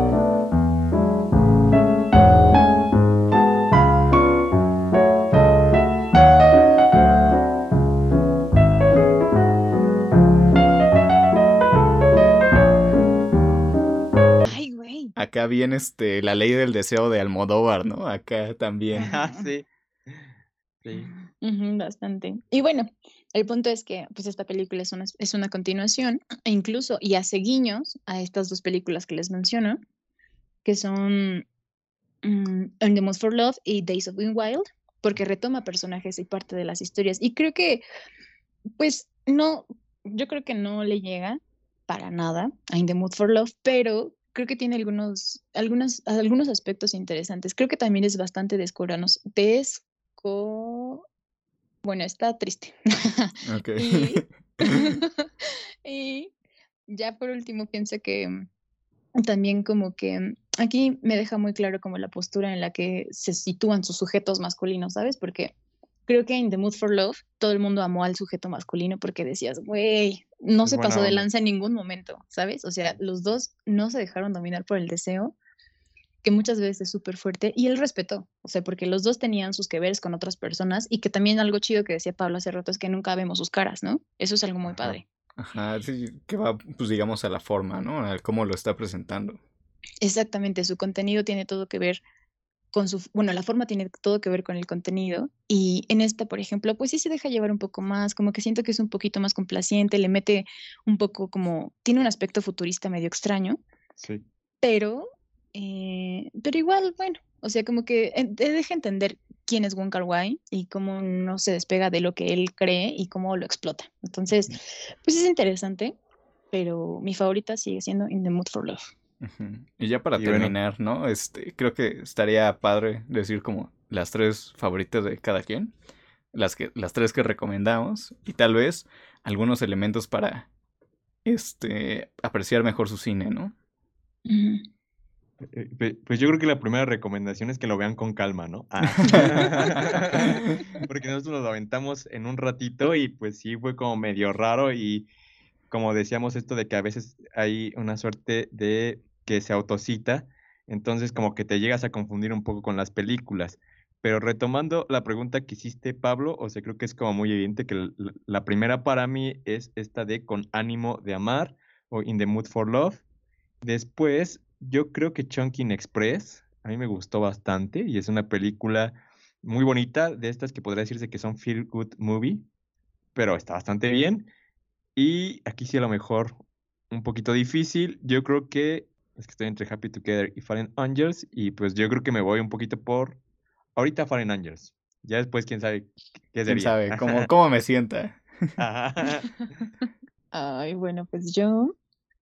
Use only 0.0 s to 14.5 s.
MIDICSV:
0, 0, Header, 1, 2, 480
1, 0, Start_track
1, 0, Key_signature, 4, "minor"
1, 0, Tempo, 400267
1, 1573, Time_signature, 4, 2, 24, 8
1, 17332, End_track
2, 0, Start_track
2, 0, Title_t, "Grand piano"
2, 0, Program_c, 0, 0
2, 0, Note_on_c, 0, 74, 61
2, 141, Note_on_c, 0, 57, 55
2, 146, Note_on_c, 0, 59, 53
2, 152, Note_on_c, 0, 62, 62
2, 408, Note_off_c, 0, 74, 0
2, 465, Note_off_c, 0, 57, 0
2, 467, Note_off_c, 0, 59, 0
2, 470, Note_off_c, 0, 62, 0
2, 618, Note_on_c, 0, 40, 70
2, 1031, Note_off_c, 0, 40, 0
2, 1101, Note_on_c, 0, 54, 54
2, 1102, Note_on_c, 0, 56, 47
2, 1105, Note_on_c, 0, 62, 43
2, 1113, Note_on_c, 0, 64, 55
2, 1425, Note_off_c, 0, 54, 0
2, 1426, Note_off_c, 0, 56, 0
2, 1427, Note_off_c, 0, 62, 0
2, 1431, Note_off_c, 0, 64, 0
2, 1583, Note_on_c, 0, 49, 67
2, 1586, Note_on_c, 0, 33, 63
2, 1994, Note_off_c, 0, 49, 0
2, 1996, Note_off_c, 0, 33, 0
2, 2056, Note_on_c, 0, 56, 52
2, 2061, Note_on_c, 0, 57, 53
2, 2063, Note_on_c, 0, 61, 59
2, 2068, Note_on_c, 0, 76, 78
2, 2383, Note_off_c, 0, 56, 0
2, 2386, Note_off_c, 0, 57, 0
2, 2387, Note_off_c, 0, 61, 0
2, 2549, Note_on_c, 0, 28, 64
2, 2549, Note_on_c, 0, 78, 93
2, 2551, Note_on_c, 0, 44, 65
2, 2556, Note_off_c, 0, 76, 0
2, 2572, Note_on_c, 0, 73, 62
2, 2957, Note_off_c, 0, 28, 0
2, 2959, Note_off_c, 0, 44, 0
2, 3015, Note_on_c, 0, 56, 53
2, 3026, Note_on_c, 0, 57, 47
2, 3028, Note_on_c, 0, 61, 55
2, 3036, Note_off_c, 0, 78, 0
2, 3051, Note_on_c, 0, 80, 92
2, 3343, Note_off_c, 0, 56, 0
2, 3348, Note_off_c, 0, 57, 0
2, 3350, Note_off_c, 0, 61, 0
2, 3466, Note_off_c, 0, 73, 0
2, 3481, Note_off_c, 0, 80, 0
2, 3508, Note_on_c, 0, 44, 71
2, 3917, Note_off_c, 0, 44, 0
2, 3979, Note_on_c, 0, 81, 82
2, 3984, Note_on_c, 0, 56, 56
2, 3990, Note_on_c, 0, 59, 54
2, 3994, Note_on_c, 0, 66, 59
2, 4308, Note_off_c, 0, 56, 0
2, 4311, Note_off_c, 0, 59, 0
2, 4313, Note_off_c, 0, 66, 0
2, 4424, Note_off_c, 0, 81, 0
2, 4457, Note_on_c, 0, 37, 70
2, 4469, Note_on_c, 0, 83, 94
2, 4491, Note_on_c, 0, 77, 65
2, 4871, Note_off_c, 0, 37, 0
2, 4932, Note_on_c, 0, 59, 51
2, 4934, Note_on_c, 0, 61, 50
2, 4939, Note_on_c, 0, 62, 52
2, 4944, Note_on_c, 0, 65, 60
2, 4952, Note_on_c, 0, 85, 95
2, 4957, Note_off_c, 0, 83, 0
2, 5262, Note_off_c, 0, 59, 0
2, 5263, Note_off_c, 0, 61, 0
2, 5266, Note_off_c, 0, 62, 0
2, 5268, Note_off_c, 0, 65, 0
2, 5386, Note_off_c, 0, 77, 0
2, 5391, Note_off_c, 0, 85, 0
2, 5418, Note_on_c, 0, 42, 67
2, 5418, Note_on_c, 0, 54, 67
2, 5832, Note_off_c, 0, 42, 0
2, 5832, Note_off_c, 0, 54, 0
2, 5900, Note_on_c, 0, 57, 56
2, 5900, Note_on_c, 0, 64, 49
2, 5909, Note_on_c, 0, 66, 64
2, 5927, Note_on_c, 0, 73, 81
2, 6226, Note_off_c, 0, 57, 0
2, 6226, Note_off_c, 0, 64, 0
2, 6231, Note_off_c, 0, 66, 0
2, 6359, Note_off_c, 0, 73, 0
2, 6385, Note_on_c, 0, 37, 69
2, 6400, Note_on_c, 0, 75, 88
2, 6415, Note_on_c, 0, 69, 66
2, 6796, Note_off_c, 0, 37, 0
2, 6863, Note_on_c, 0, 57, 53
2, 6864, Note_on_c, 0, 64, 44
2, 6873, Note_on_c, 0, 66, 61
2, 6881, Note_on_c, 0, 76, 87
2, 6882, Note_off_c, 0, 75, 0
2, 7188, Note_off_c, 0, 57, 0
2, 7188, Note_off_c, 0, 64, 0
2, 7192, Note_off_c, 0, 66, 0
2, 7307, Note_off_c, 0, 69, 0
2, 7316, Note_off_c, 0, 76, 0
2, 7350, Note_on_c, 0, 39, 74
2, 7371, Note_on_c, 0, 78, 112
2, 7391, Note_on_c, 0, 73, 76
2, 7644, Note_off_c, 0, 78, 0
2, 7672, Note_on_c, 0, 75, 106
2, 7758, Note_off_c, 0, 39, 0
2, 7821, Note_on_c, 0, 61, 56
2, 7824, Note_on_c, 0, 63, 51
2, 7829, Note_on_c, 0, 66, 65
2, 8133, Note_on_c, 0, 78, 90
2, 8146, Note_off_c, 0, 61, 0
2, 8148, Note_off_c, 0, 63, 0
2, 8151, Note_off_c, 0, 66, 0
2, 8154, Note_off_c, 0, 75, 0
2, 8193, Note_off_c, 0, 78, 0
2, 8275, Note_off_c, 0, 73, 0
2, 8300, Note_on_c, 0, 78, 83
2, 8307, Note_on_c, 0, 54, 65
2, 8311, Note_on_c, 0, 38, 65
2, 8330, Note_on_c, 0, 72, 60
2, 8717, Note_off_c, 0, 54, 0
2, 8719, Note_off_c, 0, 38, 0
2, 8745, Note_off_c, 0, 78, 0
2, 8770, Note_on_c, 0, 60, 53
2, 8771, Note_on_c, 0, 62, 48
2, 8774, Note_on_c, 0, 64, 50
2, 8782, Note_on_c, 0, 66, 60
2, 9101, Note_off_c, 0, 60, 0
2, 9101, Note_off_c, 0, 62, 0
2, 9103, Note_off_c, 0, 64, 0
2, 9107, Note_off_c, 0, 66, 0
2, 9225, Note_off_c, 0, 72, 0
2, 9251, Note_on_c, 0, 37, 64
2, 9668, Note_off_c, 0, 37, 0
2, 9723, Note_on_c, 0, 59, 49
2, 9727, Note_on_c, 0, 52, 54
2, 9733, Note_on_c, 0, 61, 56
2, 10057, Note_off_c, 0, 59, 0
2, 10059, Note_off_c, 0, 52, 0
2, 10062, Note_off_c, 0, 61, 0
2, 10218, Note_on_c, 0, 32, 65
2, 10269, Note_on_c, 0, 76, 79
2, 10545, Note_off_c, 0, 76, 0
2, 10560, Note_on_c, 0, 73, 80
2, 10632, Note_off_c, 0, 32, 0
2, 10692, Note_on_c, 0, 52, 52
2, 10693, Note_on_c, 0, 59, 48
2, 10698, Note_on_c, 0, 61, 56
2, 10708, Note_off_c, 0, 73, 0
2, 10747, Note_on_c, 0, 68, 81
2, 11022, Note_off_c, 0, 52, 0
2, 11022, Note_off_c, 0, 59, 0
2, 11024, Note_off_c, 0, 68, 0
2, 11025, Note_off_c, 0, 61, 0
2, 11040, Note_on_c, 0, 64, 77
2, 11177, Note_on_c, 0, 44, 62
2, 11188, Note_off_c, 0, 64, 0
2, 11223, Note_on_c, 0, 66, 73
2, 11591, Note_off_c, 0, 44, 0
2, 11655, Note_on_c, 0, 54, 56
2, 11661, Note_on_c, 0, 56, 52
2, 11667, Note_on_c, 0, 59, 60
2, 11983, Note_off_c, 0, 54, 0
2, 11986, Note_off_c, 0, 56, 0
2, 11989, Note_off_c, 0, 59, 0
2, 12111, Note_off_c, 0, 66, 0
2, 12130, Note_on_c, 0, 53, 68
2, 12135, Note_on_c, 0, 37, 69
2, 12547, Note_off_c, 0, 53, 0
2, 12550, Note_off_c, 0, 37, 0
2, 12614, Note_on_c, 0, 53, 52
2, 12620, Note_on_c, 0, 59, 49
2, 12622, Note_on_c, 0, 61, 57
2, 12660, Note_on_c, 0, 77, 89
2, 12940, Note_off_c, 0, 77, 0
2, 12942, Note_off_c, 0, 53, 0
2, 12945, Note_off_c, 0, 59, 0
2, 12946, Note_off_c, 0, 61, 0
2, 12949, Note_on_c, 0, 75, 84
2, 13094, Note_on_c, 0, 42, 68
2, 13096, Note_on_c, 0, 54, 68
2, 13101, Note_off_c, 0, 75, 0
2, 13139, Note_on_c, 0, 76, 86
2, 13273, Note_off_c, 0, 76, 0
2, 13305, Note_on_c, 0, 78, 91
2, 13436, Note_off_c, 0, 78, 0
2, 13468, Note_on_c, 0, 76, 74
2, 13509, Note_off_c, 0, 42, 0
2, 13510, Note_off_c, 0, 54, 0
2, 13573, Note_on_c, 0, 54, 57
2, 13578, Note_on_c, 0, 57, 51
2, 13581, Note_on_c, 0, 64, 64
2, 13597, Note_off_c, 0, 76, 0
2, 13621, Note_on_c, 0, 75, 84
2, 13900, Note_off_c, 0, 75, 0
2, 13901, Note_off_c, 0, 54, 0
2, 13904, Note_off_c, 0, 57, 0
2, 13906, Note_off_c, 0, 64, 0
2, 13922, Note_on_c, 0, 71, 89
2, 14058, Note_on_c, 0, 37, 63
2, 14068, Note_off_c, 0, 71, 0
2, 14094, Note_on_c, 0, 69, 80
2, 14376, Note_off_c, 0, 69, 0
2, 14405, Note_on_c, 0, 73, 80
2, 14471, Note_off_c, 0, 37, 0
2, 14534, Note_on_c, 0, 57, 46
2, 14536, Note_on_c, 0, 54, 54
2, 14544, Note_on_c, 0, 64, 60
2, 14549, Note_off_c, 0, 73, 0
2, 14593, Note_on_c, 0, 75, 95
2, 14861, Note_off_c, 0, 57, 0
2, 14863, Note_off_c, 0, 54, 0
2, 14866, Note_off_c, 0, 64, 0
2, 14866, Note_off_c, 0, 75, 0
2, 14880, Note_on_c, 0, 72, 84
2, 15015, Note_on_c, 0, 34, 72
2, 15026, Note_off_c, 0, 72, 0
2, 15056, Note_on_c, 0, 73, 82
2, 15428, Note_off_c, 0, 34, 0
2, 15498, Note_on_c, 0, 56, 57
2, 15507, Note_on_c, 0, 58, 48
2, 15508, Note_on_c, 0, 61, 63
2, 15823, Note_off_c, 0, 56, 0
2, 15827, Note_off_c, 0, 58, 0
2, 15828, Note_off_c, 0, 61, 0
2, 15975, Note_on_c, 0, 39, 63
2, 15977, Note_on_c, 0, 55, 70
2, 16388, Note_off_c, 0, 39, 0
2, 16389, Note_off_c, 0, 55, 0
2, 16424, Note_off_c, 0, 73, 0
2, 16464, Note_on_c, 0, 55, 52
2, 16469, Note_on_c, 0, 61, 47
2, 16471, Note_on_c, 0, 63, 55
2, 16785, Note_off_c, 0, 55, 0
2, 16787, Note_off_c, 0, 61, 0
2, 16789, Note_off_c, 0, 63, 0
2, 16946, Note_on_c, 0, 44, 70
2, 16988, Note_on_c, 0, 73, 84
2, 17261, Note_off_c, 0, 73, 0
2, 17274, Note_on_c, 0, 75, 82
2, 17332, Note_off_c, 0, 44, 0
2, 17332, Note_off_c, 0, 75, 0
2, 17332, End_track
0, 0, End_of_file